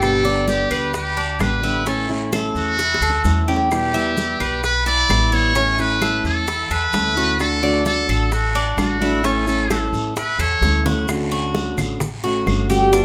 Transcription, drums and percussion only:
0.02 high bongo medium
0.02 high conga soft
0.02 long guiro medium
0.02 claves medium
0.02 maracas medium
0.25 high conga soft
0.48 high bongo medium
0.48 high conga medium
0.48 short guiro medium
0.48 maracas medium
0.71 high conga soft
0.71 short guiro medium
0.71 claves medium
0.71 maracas soft
0.94 high bongo medium
0.94 high conga soft
0.94 long guiro medium
0.94 maracas medium
1.18 high conga soft
1.40 high bongo medium
1.40 low bongo medium
1.40 high conga medium
1.40 short guiro medium
1.40 claves medium
1.40 maracas medium
1.63 short guiro medium
1.63 maracas soft
1.86 high bongo medium
1.86 high conga soft
1.86 long guiro medium
1.86 maracas medium
2.10 high bongo soft
2.10 high conga soft
2.32 high bongo medium
2.32 high conga loud
2.32 short guiro medium
2.32 claves medium
2.32 maracas medium
2.55 high bongo soft
2.55 high conga soft
2.55 short guiro medium
2.55 maracas soft
2.79 high bongo medium
2.79 high conga soft
2.79 long guiro medium
2.79 maracas medium
2.94 high bongo medium
3.02 high conga soft
3.02 claves medium
3.02 maracas medium
3.10 low bongo medium
3.24 low bongo medium
3.24 high conga medium
3.24 short guiro medium
3.24 maracas medium
3.48 short guiro medium
3.48 maracas soft
3.56 low bongo medium
3.71 high bongo medium
3.71 high conga soft
3.71 long guiro medium
3.71 claves medium
3.71 maracas medium
3.94 high conga soft
3.94 maracas medium
4.17 high bongo medium
4.17 high conga medium
4.17 short guiro medium
4.17 maracas medium
4.40 high conga soft
4.40 short guiro medium
4.40 claves medium
4.40 maracas soft
4.63 high bongo medium
4.63 high conga soft
4.63 long guiro medium
4.63 maracas medium
4.86 high conga soft
4.86 maracas medium
5.09 high bongo medium
5.09 low bongo medium
5.09 high conga medium
5.09 short guiro medium
5.09 claves medium
5.09 maracas medium
5.32 short guiro medium
5.32 maracas soft
5.55 high bongo medium
5.55 high conga soft
5.55 long guiro medium
5.55 maracas medium
5.78 high bongo soft
5.78 high conga soft
5.78 maracas medium
6.01 high bongo medium
6.01 high conga medium
6.01 short guiro medium
6.01 claves medium
6.01 maracas medium
6.25 high bongo soft
6.25 high conga soft
6.25 short guiro medium
6.25 maracas soft
6.47 high bongo medium
6.47 high conga soft
6.47 long guiro medium
6.47 maracas medium
6.70 high conga soft
6.70 claves medium
6.70 maracas medium
6.93 high bongo medium
6.93 low bongo medium
6.93 high conga medium
6.93 short guiro medium
6.93 maracas medium
7.17 high bongo soft
7.17 short guiro medium
7.17 maracas soft
7.39 high bongo medium
7.39 high conga soft
7.39 long guiro medium
7.39 claves medium
7.39 maracas medium
7.63 high conga soft
7.86 high bongo medium
7.86 high conga loud
7.86 short guiro medium
7.86 maracas medium
8.09 high conga soft
8.09 short guiro medium
8.09 claves medium
8.09 maracas soft
8.32 high bongo medium
8.32 high conga soft
8.32 long guiro medium
8.32 maracas medium
8.55 high conga soft
8.78 high bongo medium
8.78 low bongo medium
8.78 high conga medium
8.78 short guiro medium
8.78 claves medium
8.78 maracas medium
9.01 high conga medium
9.01 short guiro medium
9.01 maracas soft
9.24 high bongo medium
9.24 high conga soft
9.24 long guiro medium
9.24 maracas medium
9.47 high bongo soft
9.47 high conga soft
9.47 maracas medium
9.70 high bongo medium
9.70 high conga medium
9.70 short guiro medium
9.70 claves medium
9.70 maracas medium
9.94 high bongo soft
9.94 high conga soft
9.94 short guiro medium
9.94 maracas soft
10.16 high bongo medium
10.16 high conga soft
10.16 long guiro medium
10.16 maracas medium
10.39 high conga soft
10.39 claves medium
10.39 maracas medium
10.62 high bongo medium
10.62 high conga medium
10.62 short guiro medium
10.62 maracas medium
10.85 low bongo loud
10.85 low conga medium
10.85 short guiro medium
10.85 maracas soft
11.08 high bongo medium
11.08 high conga soft
11.08 long guiro medium
11.08 claves medium
11.08 maracas medium
11.32 high bongo soft
11.32 high conga soft
11.32 maracas soft
11.55 high bongo medium
11.55 high conga medium
11.55 short guiro medium
11.55 maracas soft
11.78 high conga soft
11.78 low conga medium
11.78 short guiro medium
11.78 claves medium
11.78 maracas medium
12.00 high bongo medium
12.00 high conga soft
12.00 low conga medium
12.00 long guiro medium
12.00 maracas medium
12.24 high bongo soft
12.24 high conga soft
12.24 maracas soft
12.47 high bongo soft
12.47 low bongo medium
12.47 high conga medium
12.47 short guiro medium
12.47 claves medium
12.47 maracas soft
12.70 high bongo soft
12.70 high conga medium
12.70 short guiro medium
12.70 maracas medium
12.93 high bongo medium
12.93 long guiro medium
12.93 maracas medium

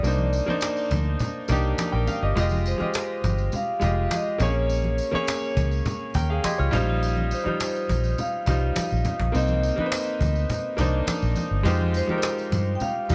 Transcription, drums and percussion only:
0.04 tambourine soft
0.18 high conga medium
0.33 tambourine medium
0.48 high conga medium
0.61 cajon slap loud
0.61 tambourine medium
0.77 tambourine soft
0.91 cajon bass medium
0.91 tambourine soft
0.91 high conga medium
1.06 cajon slap soft
1.19 cajon bass medium
1.19 tambourine soft
1.19 muted conga soft
1.19 low conga medium
1.48 cajon bass medium
1.48 tambourine soft
1.48 muted conga soft
1.48 high conga soft
1.78 cajon slap loud
1.78 tambourine medium
1.78 muted conga soft
1.78 high conga medium
2.07 tambourine medium
2.07 high conga medium
2.07 low conga medium
2.37 cajon bass loud
2.37 tambourine medium
2.37 muted conga soft
2.49 tambourine soft
2.49 high conga medium
2.66 cajon slap soft
2.66 tambourine soft
2.81 high conga medium
2.94 cajon slap loud
2.94 tambourine medium
3.24 cajon bass medium
3.24 tambourine soft
3.24 muted conga soft
3.24 high conga medium
3.38 cajon slap soft
3.38 tambourine soft
3.52 cajon slap soft
3.52 tambourine soft
3.52 muted conga soft
3.52 low conga medium
3.81 cajon bass medium
3.81 tambourine medium
3.81 muted conga soft
3.81 high conga soft
4.11 cajon slap loud
4.11 tambourine medium
4.11 muted conga soft
4.11 high conga medium
4.40 cajon bass loud
4.40 cajon slap soft
4.40 tambourine soft
4.40 high conga medium
4.40 low conga medium
4.69 cajon slap medium
4.69 tambourine medium
4.84 high conga medium
4.98 cajon slap soft
4.98 tambourine medium
5.12 high conga medium
5.27 cajon slap loud
5.27 tambourine medium
5.27 muted conga soft
5.57 cajon bass medium
5.57 tambourine soft
5.57 muted conga soft
5.57 high conga medium
5.71 cajon slap soft
5.71 tambourine soft
5.85 cajon bass medium
5.85 tambourine soft
5.85 low conga medium
6.14 cajon bass medium
6.14 tambourine medium
6.14 high conga soft
6.44 cajon slap loud
6.44 tambourine medium
6.44 muted conga soft
6.44 high conga medium
6.73 cajon bass loud
6.73 cajon slap soft
6.73 tambourine medium
6.73 muted conga soft
6.73 high conga medium
6.73 low conga medium
7.02 cajon slap medium
7.02 tambourine soft
7.02 muted conga soft
7.17 high conga medium
7.31 cajon slap soft
7.31 tambourine medium
7.31 muted conga soft
7.46 high conga medium
7.60 cajon slap loud
7.60 tambourine medium
7.76 tambourine soft
7.89 cajon bass medium
7.89 tambourine soft
7.89 high conga medium
8.04 cajon slap soft
8.04 tambourine soft
8.18 cajon slap soft
8.18 tambourine soft
8.18 low conga medium
8.46 cajon bass medium
8.46 tambourine soft
8.46 muted conga soft
8.46 high conga soft
8.76 cajon slap loud
8.76 tambourine medium
8.76 muted conga soft
8.76 high conga medium
8.91 tambourine soft
9.05 cajon bass medium
9.05 cajon slap soft
9.05 tambourine soft
9.05 muted conga soft
9.05 high conga medium
9.05 low conga medium
9.20 cajon bass loud
9.34 cajon slap medium
9.34 tambourine soft
9.34 muted conga soft
9.48 tambourine soft
9.48 high conga medium
9.63 cajon slap soft
9.63 tambourine medium
9.63 muted conga soft
9.78 high conga medium
9.92 cajon slap loud
9.92 tambourine medium
9.92 muted conga soft
10.21 cajon bass medium
10.21 tambourine soft
10.21 high conga medium
10.35 cajon slap soft
10.35 tambourine soft
10.49 cajon bass medium
10.49 tambourine soft
10.49 muted conga soft
10.49 low conga medium
10.78 cajon bass medium
10.78 tambourine soft
10.78 muted conga soft
10.78 high conga soft
11.07 cajon slap loud
11.07 tambourine medium
11.07 muted conga soft
11.07 high conga medium
11.22 tambourine soft
11.36 cajon slap soft
11.36 tambourine soft
11.36 muted conga soft
11.36 high conga medium
11.36 low conga medium
11.65 cajon bass loud
11.65 tambourine medium
11.81 high conga medium
11.94 cajon slap soft
11.94 tambourine medium
11.94 muted conga soft
12.09 high conga medium
12.22 cajon slap loud
12.22 tambourine medium
12.22 muted conga soft
12.38 tambourine soft
12.52 cajon bass medium
12.52 tambourine soft
12.52 muted conga soft
12.52 high conga medium
12.67 cajon slap soft
12.80 cajon slap soft
12.80 tambourine soft
12.80 low conga medium
13.09 cajon bass medium
13.09 tambourine medium
13.09 high conga soft

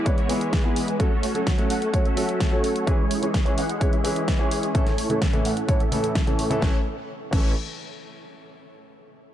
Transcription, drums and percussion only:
0.06 kick loud
0.06 closed hi-hat medium
0.18 closed hi-hat soft
0.29 open hi-hat loud
0.41 closed hi-hat medium
0.53 kick loud
0.53 snare loud
0.53 closed hi-hat medium
0.76 open hi-hat loud
0.88 closed hi-hat soft
1.00 kick loud
1.00 closed hi-hat medium
1.23 open hi-hat loud
1.35 closed hi-hat soft
1.47 kick loud
1.47 snare loud
1.47 closed hi-hat medium
1.58 closed hi-hat soft
1.70 open hi-hat loud
1.82 closed hi-hat soft
1.94 kick loud
1.94 closed hi-hat medium
2.05 closed hi-hat soft
2.17 open hi-hat loud
2.29 closed hi-hat medium
2.40 kick loud
2.40 snare loud
2.40 closed hi-hat medium
2.64 open hi-hat medium
2.76 closed hi-hat soft
2.87 kick loud
2.87 closed hi-hat medium
3.11 open hi-hat loud
3.23 closed hi-hat medium
3.34 kick loud
3.34 snare loud
3.34 closed hi-hat medium
3.46 closed hi-hat soft
3.58 open hi-hat loud
3.69 closed hi-hat medium
3.81 kick loud
3.81 closed hi-hat medium
3.93 closed hi-hat soft
4.05 open hi-hat loud
4.16 closed hi-hat medium
4.28 kick loud
4.28 snare loud
4.28 closed hi-hat medium
4.51 open hi-hat medium
4.63 closed hi-hat medium
4.75 kick loud
4.75 closed hi-hat medium
4.87 snare soft
4.87 closed hi-hat soft
4.98 open hi-hat loud
5.10 closed hi-hat medium
5.22 kick loud
5.22 snare loud
5.22 closed hi-hat medium
5.33 closed hi-hat soft
5.45 open hi-hat medium
5.57 closed hi-hat medium
5.69 kick loud
5.69 closed hi-hat medium
5.80 closed hi-hat soft
5.92 open hi-hat loud
6.04 closed hi-hat medium
6.15 kick loud
6.15 snare loud
6.15 closed hi-hat medium
6.27 closed hi-hat soft
6.39 open hi-hat loud
6.51 closed hi-hat medium
6.62 kick loud
6.62 snare medium
7.33 kick loud
7.33 crash medium

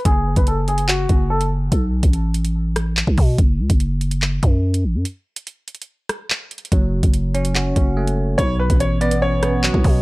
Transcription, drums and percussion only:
0.05 kick loud
0.05 closed hi-hat medium
0.36 kick loud
0.36 closed hi-hat medium
0.47 closed hi-hat medium
0.68 closed hi-hat medium
0.78 closed hi-hat medium
0.88 clap loud
1.09 kick medium
1.09 closed hi-hat medium
1.41 closed hi-hat medium
1.72 kick loud
1.72 closed hi-hat medium
2.03 kick loud
2.03 closed hi-hat medium
2.13 closed hi-hat medium
2.34 closed hi-hat medium
2.45 closed hi-hat medium
2.76 cross-stick loud
2.76 closed hi-hat medium
2.97 clap loud
3.07 kick loud
3.18 kick loud
3.18 open hi-hat medium
3.38 kick loud
3.38 closed hi-hat medium
3.70 kick medium
3.70 closed hi-hat medium
3.80 closed hi-hat medium
4.01 closed hi-hat medium
4.11 closed hi-hat medium
4.22 clap loud
4.43 kick medium
4.43 closed hi-hat medium
4.74 closed hi-hat medium
5.05 closed hi-hat medium
5.36 closed hi-hat medium
5.47 closed hi-hat medium
5.68 closed hi-hat medium
5.75 closed hi-hat medium
5.82 closed hi-hat medium
6.09 cross-stick loud
6.09 closed hi-hat medium
6.30 clap loud
6.51 closed hi-hat medium
6.51 open hi-hat soft
6.58 closed hi-hat medium
6.65 closed hi-hat medium
6.72 kick loud
6.72 closed hi-hat medium
7.03 kick medium
7.03 closed hi-hat medium
7.14 closed hi-hat medium
7.35 closed hi-hat medium
7.45 closed hi-hat medium
7.55 clap loud
7.76 kick medium
7.76 closed hi-hat medium
8.07 closed hi-hat medium
8.39 kick loud
8.39 closed hi-hat medium
8.70 kick medium
8.70 closed hi-hat medium
8.80 closed hi-hat medium
9.01 closed hi-hat medium
9.11 closed hi-hat medium
9.43 cross-stick loud
9.43 closed hi-hat medium
9.64 clap loud
9.74 kick medium
9.84 kick loud
9.84 open hi-hat soft

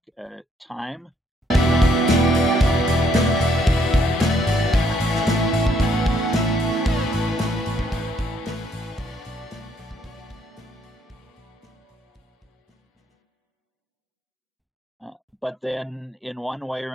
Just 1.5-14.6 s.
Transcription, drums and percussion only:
1.55 kick medium
1.55 open hi-hat medium
1.82 kick medium
1.82 open hi-hat medium
2.08 snare loud
2.08 open hi-hat medium
2.35 open hi-hat medium
2.61 kick loud
2.61 open hi-hat medium
2.88 open hi-hat medium
3.14 snare loud
3.14 open hi-hat medium
3.41 open hi-hat medium
3.67 kick loud
3.67 open hi-hat medium
3.94 kick medium
3.94 open hi-hat medium
4.20 snare loud
4.20 open hi-hat medium
4.47 open hi-hat medium
4.74 kick loud
4.74 open hi-hat medium
5.00 open hi-hat medium
5.15 snare soft
5.27 snare loud
5.27 open hi-hat medium
5.54 open hi-hat medium
5.67 kick medium
5.80 kick medium
5.80 open hi-hat medium
6.06 kick medium
6.06 open hi-hat soft
6.33 snare loud
6.33 open hi-hat medium
6.60 open hi-hat soft
6.86 kick loud
6.86 open hi-hat medium
7.13 open hi-hat soft
7.39 snare loud
7.39 open hi-hat medium
7.66 open hi-hat soft
7.79 kick medium
7.92 kick medium
7.92 open hi-hat medium
8.19 kick medium
8.19 open hi-hat soft
8.46 snare medium
8.46 open hi-hat medium
8.72 open hi-hat medium
8.98 kick loud
8.98 open hi-hat medium
9.25 open hi-hat medium
9.51 snare loud
9.51 open hi-hat medium
9.77 open hi-hat soft
9.91 kick medium
10.04 kick medium
10.04 open hi-hat medium
10.30 kick medium
10.30 open hi-hat soft
10.57 snare loud
10.57 open hi-hat medium
10.83 open hi-hat medium
11.10 kick loud
11.10 open hi-hat medium
11.36 open hi-hat soft
11.62 snare medium
11.62 open hi-hat medium
11.89 open hi-hat soft
12.15 kick medium
12.15 open hi-hat medium
12.42 kick medium
12.42 open hi-hat soft
12.68 snare loud
12.68 open hi-hat medium
12.96 snare medium
13.09 snare medium

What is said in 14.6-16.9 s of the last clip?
Uh, but then, in one way or